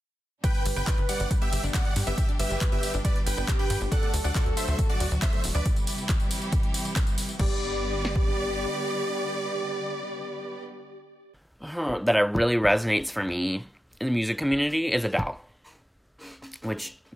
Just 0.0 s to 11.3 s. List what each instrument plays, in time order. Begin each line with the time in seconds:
0.44 string section B2 D3 G3 D4 G4, synth pluck G3, soft synth lead B4, supersaw synth B4 G5, kick, closed hi-hat, ride, tambourine
0.55 closed hi-hat
0.65 analog synth bass G1, synth pluck G3, open hi-hat, ride, tambourine
0.76 analog synth bass G1, synth pluck B3, supersaw synth B4 G5, closed hi-hat, tambourine
0.87 soft synth lead B4, kick, clap, closed hi-hat, ride, tambourine
0.98 analog synth bass G1, synth pluck D4, closed hi-hat
1.09 synth pluck G3, supersaw synth D5 F#5, open hi-hat, ride, tambourine
1.20 analog synth bass G1, closed hi-hat, tambourine
1.31 synth pluck G3, kick, closed hi-hat, ride, tambourine
1.41 synth pluck B3, supersaw synth G4 E5, closed hi-hat
1.52 analog synth bass G1, open hi-hat, ride, tambourine
1.63 analog synth bass G1, synth pluck D4, closed hi-hat, tambourine
1.74 synth pluck G3, supersaw synth D5 F#5, kick, clap, closed hi-hat, ride, tambourine
1.85 closed hi-hat
1.96 analog synth bass G2, synth pluck G3, open hi-hat, ride, tambourine
2.07 analog synth bass G1, synth pluck B3, supersaw synth G4 E5, closed hi-hat, tambourine
2.18 kick, closed hi-hat, ride, tambourine
2.29 synth pluck D4, closed hi-hat
2.39 analog synth bass G1, synth pluck G3, supersaw synth G4 E5, soft synth lead B4, open hi-hat, ride, tambourine
2.50 analog synth bass G1, closed hi-hat, tambourine
2.61 synth pluck G3, kick, clap, closed hi-hat, ride, tambourine
2.72 analog synth bass G1, synth pluck B3, supersaw synth G4 E5, closed hi-hat
2.83 open hi-hat, ride, tambourine
2.94 analog synth bass G1, synth pluck D4, closed hi-hat, tambourine
3.05 synth pluck G3, supersaw synth B4 D5, kick, closed hi-hat, ride, tambourine
3.16 closed hi-hat
3.26 analog synth bass G1, synth pluck G3, supersaw synth B4 G5, open hi-hat, ride, tambourine
3.37 analog synth bass G1, synth pluck B3, closed hi-hat, tambourine
3.48 soft synth lead G4, kick, clap, closed hi-hat, ride, tambourine
3.59 synth pluck D4, supersaw synth B4 G5, closed hi-hat
3.70 analog synth bass G2, synth pluck G3, open hi-hat, ride, tambourine
3.81 analog synth bass G1, closed hi-hat, tambourine
3.92 string section A2 F#3 F#4, synth pluck F#3, soft synth lead A4, supersaw synth D5 F#5, kick, closed hi-hat, ride, tambourine
4.03 synth pluck A3, closed hi-hat
4.14 analog synth bass D2, open hi-hat, ride, tambourine
4.24 analog synth bass D2, synth pluck D4, supersaw synth D5 F#5, closed hi-hat, tambourine
4.35 synth pluck F#3, soft synth lead A4, kick, clap, closed hi-hat, ride, tambourine
4.46 analog synth bass D2, closed hi-hat
4.57 synth pluck F#3, supersaw synth C5 E5, open hi-hat, ride, tambourine
4.68 analog synth bass D2, synth pluck A3, tambourine
4.79 kick, closed hi-hat, ride, tambourine
4.89 synth pluck D4, supersaw synth F#4 D5, closed hi-hat
5.00 analog synth bass D2, synth pluck F#3, open hi-hat, ride, tambourine
5.11 analog synth bass D2, closed hi-hat, tambourine
5.22 synth pluck F#3, supersaw synth C5 E5, kick, clap, closed hi-hat, ride, tambourine
5.33 synth pluck A3, closed hi-hat
5.44 analog synth bass D1, open hi-hat, ride, tambourine
5.55 analog synth bass D2, synth pluck D4, supersaw synth B4 D5, tambourine
5.66 string section C3 E3 G3 E4 G4, kick, closed hi-hat, ride, tambourine
5.76 closed hi-hat, tambourine
5.87 open hi-hat, ride, tambourine
5.98 closed hi-hat, tambourine
6.09 kick, clap, closed hi-hat, ride, tambourine
6.20 closed hi-hat, tambourine
6.31 open hi-hat, ride, tambourine
6.42 tambourine
6.53 kick, closed hi-hat, ride, tambourine
6.63 closed hi-hat
6.74 open hi-hat, ride, tambourine
6.85 closed hi-hat, tambourine
6.96 kick, clap, closed hi-hat, ride, tambourine
7.07 closed hi-hat, tambourine
7.18 open hi-hat, ride, tambourine
7.29 closed hi-hat, tambourine
7.39 analog synth bass G1, string section D3 G3 B3 G4 B4, synth pluck G3, soft synth lead G4, supersaw synth D5, kick, crash
8.05 snare
8.16 kick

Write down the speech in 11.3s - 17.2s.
that I really resonates for me in the music community is Adele, which